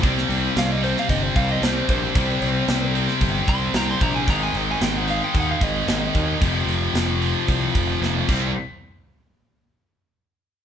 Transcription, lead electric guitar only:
X:1
M:4/4
L:1/16
Q:1/4=113
K:Cm
V:1 name="Lead electric guitar"
z4 f e c f e c f e c2 c2- | c6 z4 c'2 b c' b a | b a g a g ^f =f g ^f =f e6- | e2 z12 z2 |
z16 |]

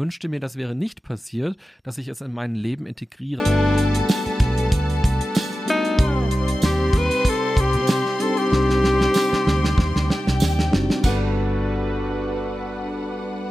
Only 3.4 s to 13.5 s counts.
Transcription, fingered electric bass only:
X:1
M:4/4
L:1/16
Q:"Swing 16ths" 1/4=95
K:G
V:1 name="Fingered electric bass" clef=bass
G,,,4 z2 B,,,2 D,,2 C,, z4 z | C,,4 _E,,2 E,, z3 C,, C,2 z3 | C,,4 z2 D,,2 _E,, D,, z C,, E,,2 F,,, z | G,,,16 |]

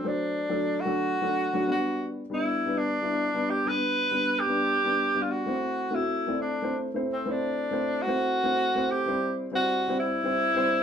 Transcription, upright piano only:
X:1
M:4/4
L:1/16
Q:"Swing" 1/4=133
K:G
V:1 name="Upright piano"
[F,A,Dc]3 z [F,A,DA]2 z [F,A,DA]2 z [F,A,DA]2 z [F,A,DF] [G,B,DB]2- | [G,B,DB]3 z [G,B,DB]2 z [G,B,DB]2 z [G,B,DE]2 z [G,B,DB]2 z | [G,B,DB]3 z [G,B,DB]2 z [G,B,DB]2 z [G,B,DB]2 z [G,B,Dd]2 z | [A,CEc]3 z [A,CEF]2 z [A,CEd]2 z [A,CEc]2 z [A,CEc]2 z |
[A,CEc]3 z [A,CEc]2 z [A,CEc]2 z [A,CEc]2 z [A,CEc]2 z | [G,CEc]3 z [G,CEc]2 z [G,CEc]2 z [G,CEc]2 z [G,CEc]2 z |]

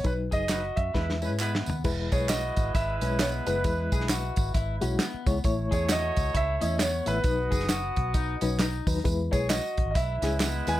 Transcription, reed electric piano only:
X:1
M:4/4
L:1/8
Q:"Swing" 1/4=133
K:E
V:1 name="Reed electric piano"
[F,DB]2 z2 [G,EB] [G,EB]2 z | [G,EB]2 z3 [G,EB] z [G,EB] | [G,EB]2 z3 [G,EF] z [G,Ec] | [A,Ec]2 z3 [A,Ed] z [A,Ee] |
[F,DB]2 z3 [F,DB] z [F,DB] | [G,EB]2 z3 [G,EG] z [G,EB] |]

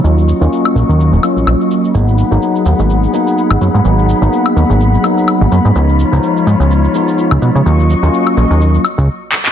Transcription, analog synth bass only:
X:1
M:4/4
L:1/16
Q:"Swing 16ths" 1/4=126
K:G#dor
V:1 name="Analog synth bass" clef=bass
D,,2 z D,, z2 A,,, D,,2 D,,, z A,,, A,,, z3 | G,,,2 z G,,, z2 D,, G,,,2 z4 G,,, F,, G,, | G,,,2 z G,,, z2 D,, G,,,2 z4 G,,, F,, G,, | C,,2 z C,, z2 G,, C,,2 z4 C,, B,, C, |
D,,2 z D,, z2 A,,, D,,2 z2 C,, z4 |]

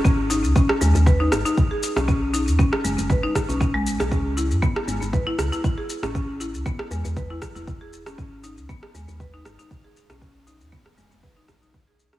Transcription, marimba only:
X:1
M:4/4
L:1/16
Q:"Swing 16ths" 1/4=118
K:G#phr
V:1 name="Marimba"
C z D z C z G, z B D z D z G z C | C z D z C z G, z B D z C C G, z G | C z E z B, z G, z B E z E z G z C | C z E z B, z G, z B E z E z G z C |
C z D z B, z G, z B D z D z G z C | C z D z B, z G, z B D z D z G z C |]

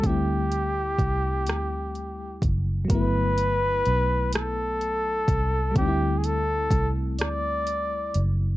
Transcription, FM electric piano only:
X:1
M:6/8
L:1/8
Q:3/8=42
K:G
V:1 name="FM electric piano"
[G,A,CE]6 | [F,A,B,E]6 | [G,A,C_E=E]6 |]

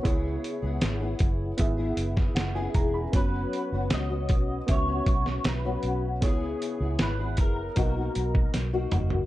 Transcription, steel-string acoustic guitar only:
X:1
M:4/4
L:1/16
Q:1/4=78
K:C#dor
V:1 name="Steel-string acoustic guitar"
[C,B,EG]3 [B,EG]2 [B,EG]4 [B,EG]4 [C,B,EG]3 | [F,B,CF]3 [B,CF]2 [B,CF]4 [B,CF]4 [F,B,CF]3 | [C,B,EG]3 [B,EG]2 [B,EG]3 [B,,A,DF] [A,DF]4 [B,,A,DF]3 |]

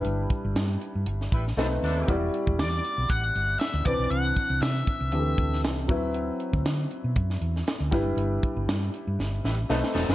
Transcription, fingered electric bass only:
X:1
M:4/4
L:1/16
Q:"Swing 16ths" 1/4=118
K:G
V:1 name="Fingered electric bass" clef=bass
G,,,2 z G,,, G,,2 z G,, G,,,2 A,,,2 B,,,2 ^D,,2 | E,,,2 z E,,, E,,2 z B,,, A,,,2 G,,,2 z D,, C,, B,,, | C,,2 z C,, C,2 z C,, D,,2 D,,2 C,,2 D,,2- | D,,2 z D,, D,2 z B,, F,,2 E,,2 z D,, G,,, F,,, |
G,,,2 z G,,, G,,2 z G,, G,,,2 A,,,2 B,,, z E,,, F,,, |]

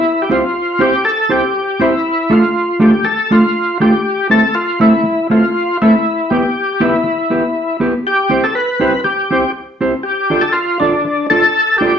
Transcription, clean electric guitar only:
X:1
M:4/4
L:1/16
Q:"Swing" 1/4=120
K:C
V:1 name="Clean electric guitar"
z2 [CEGc] z3 [CEGc] z3 [CEGc] z3 [CEGc] z | z2 [A,DFA] z3 [A,DFA] z3 [A,DFA] z3 [A,DFA] z | z2 [A,CEA] z3 [A,CEA] z3 [A,CEA] z3 [A,CEA] z | z2 [B,EGB] z3 [B,EGB] z3 [B,EGB] z3 [B,EGB] z |
z2 [CEGc] z3 [CEGc] z3 [CEGc] z3 [CEGc] z | z2 [DFAd] z3 [DFAd] z3 [DFAd] z3 [DFAd] z |]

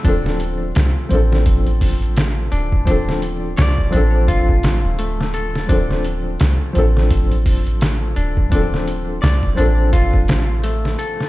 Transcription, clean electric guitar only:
X:1
M:4/4
L:1/8
Q:"Swing 16ths" 1/4=85
K:Dm
V:1 name="Clean electric guitar"
D z6 D | D z d D F2 A, A | D z6 D | D z d D F2 A, A |]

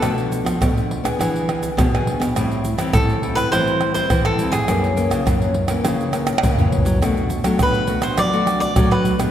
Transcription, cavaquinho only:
X:1
M:4/4
L:1/16
Q:1/4=103
K:Bphr
V:1 name="Cavaquinho"
A6- A z8 z | z4 A3 B c3 c2 A2 ^G- | ^G6- G z8 z | z4 B3 c d3 d2 B2 z |]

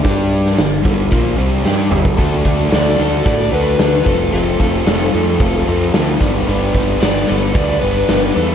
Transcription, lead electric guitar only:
X:1
M:4/4
L:1/8
Q:1/4=112
K:Glyd
V:1 name="Lead electric guitar"
z8 | z2 d A d B2 A | A6 z2 | z2 d A d B2 A |]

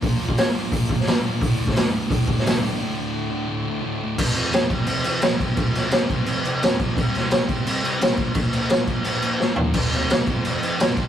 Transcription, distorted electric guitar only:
X:1
M:4/4
L:1/8
Q:1/4=173
K:F
V:1 name="Distorted electric guitar" clef=bass
[B,,F,B,] [F,B,]2 [F,B,] [B,,F,B,] [F,B,] [B,,F,B,] [F,B,] | [D,,A,,D,] [A,,D,]2 [A,,D,] [D,,A,,D,] [A,,D,] [D,,A,,D,] [A,,D,] | [D,,A,,D,] [A,,D,]2 [A,,D,] [D,,A,,D,] [A,,D,] [D,,A,,D,] [A,,D,] | [F,,C,F,] [F,,C,F,] [F,,C,F,] [F,,C,F,] [F,,C,F,] [F,,C,F,] [F,,C,F,] [F,,C,F,] |
[F,,C,F,] [F,,C,F,] [F,,C,F,] [F,,C,F,] [F,,C,F,] [F,,C,F,] [F,,C,F,] [F,,C,F,] | [C,G,C] [C,G,C] [C,G,C] [C,G,C] [C,G,C] [C,G,C] [C,G,C] [B,,F,B,] | [B,,F,B,] [B,,F,B,] [B,,F,B,] [B,,F,B,] [B,,F,B,] [B,,F,B,] [B,,F,B,] [B,,F,B,] | [F,,C,F,] [F,,C,F,] [F,,C,F,] [F,,C,F,] [F,,C,F,] [F,,C,F,] [F,,C,F,] [F,,C,F,] |]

